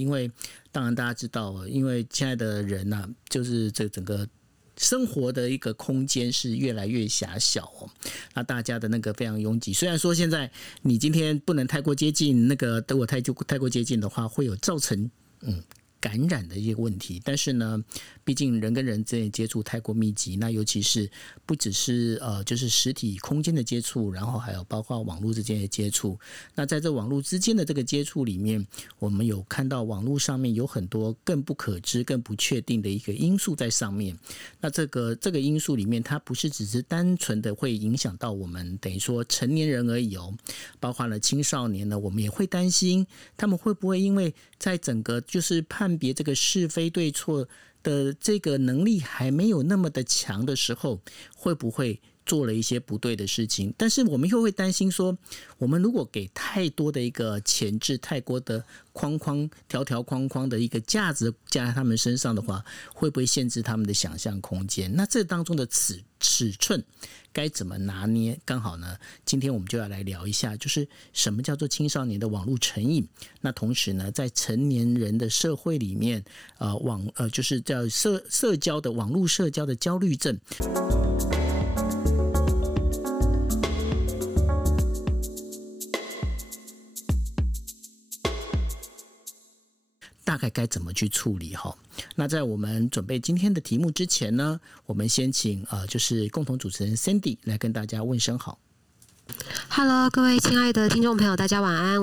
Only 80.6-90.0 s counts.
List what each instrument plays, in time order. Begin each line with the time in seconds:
Already playing: tine electric piano F#3 A3 C4 E4
80.61 kalimba C5, tabla tin, shaker
80.75 kalimba F#4, tabla na, shaker
80.90 fm bass A1, kalimba D5, tabla tin, tabla ge, shaker
81.04 kalimba D4
81.19 kalimba D4, shaker
81.31 fm bass D2, tine electric piano F#3 A3 C4 D4, kalimba C4, snare, shaker
81.48 kalimba D4, shaker
81.61 kalimba D4, kick, tabla ge
81.75 fm bass A1, tine electric piano F#3 A3 C4 D4, kalimba A3, tabla na, shaker
81.90 kalimba D4, shaker
82.05 fm bass D2, kalimba A4, tabla na, shaker
82.19 kalimba F#4, tabla tin
82.34 fm bass D2, kalimba C5, tabla na, shaker
82.47 kalimba F#4, kick, shaker
82.63 kalimba D5, shaker
82.76 fm bass D2, kalimba D4, kick
82.92 kalimba D4, tabla tin, shaker
83.05 kalimba C4, tabla na, shaker
83.20 fm bass A1, kalimba D4, tabla tin, tabla ge, shaker
83.34 kalimba D4
83.50 kalimba A3, shaker
83.63 fm bass D2, kalimba D4, kick, snare, shaker
83.79 kalimba A4, shaker
83.91 kalimba F#4, kick, tabla ge
84.07 fm bass A1, kalimba C5, tabla tin, shaker
84.21 kalimba F#4, shaker
84.36 fm bass D2, kalimba D5, tabla tin, tabla ge, shaker
84.49 kalimba D4, tabla na, tabla tin
84.65 fm bass D2, kalimba D4, shaker
84.78 kick, shaker
84.95 shaker
85.07 kick
85.23 shaker
85.37 shaker
85.52 shaker
85.81 shaker
85.94 snare, shaker
86.10 shaker
86.23 kick
86.39 shaker
86.52 shaker
86.68 shaker
86.96 shaker
87.09 kick, shaker
87.26 shaker
87.38 kick
87.55 shaker
87.68 shaker
87.83 shaker
88.12 shaker
88.25 kick, snare, shaker
88.41 shaker
88.54 kick
88.70 shaker
88.83 shaker
88.98 shaker
89.27 shaker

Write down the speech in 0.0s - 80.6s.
因为当然大家知道，因为现在的人呢，就是这整个生活的一个空间是越来越狭小哦。那大家的那个非常拥挤，虽然说现在你今天不能太过接近，那个如果太就太过接近的话，会有造成嗯。感染的一些问题，但是呢，毕竟人跟人之间接触太过密集，那尤其是不只是呃，就是实体空间的接触，然后还有包括网络之间的接触。那在这网络之间的这个接触里面，我们有看到网络上面有很多更不可知、更不确定的一个因素在上面。那这个这个因素里面，它不是只是单纯的会影响到我们，等于说成年人而已哦，包括了青少年呢，我们也会担心他们会不会因为在整个就是判。判别这个是非对错的这个能力还没有那么的强的时候，会不会做了一些不对的事情？但是我们又会担心说，我们如果给太多的一个前置、太多的框框、条条框框的一个价值加在他们身上的话，会不会限制他们的想象空间？那这当中的尺尺寸。该怎么拿捏？刚好呢，今天我们就要来聊一下，就是什么叫做青少年的网络成瘾。那同时呢，在成年人的社会里面，呃，网呃，就是叫社社交的网络社交的焦虑症，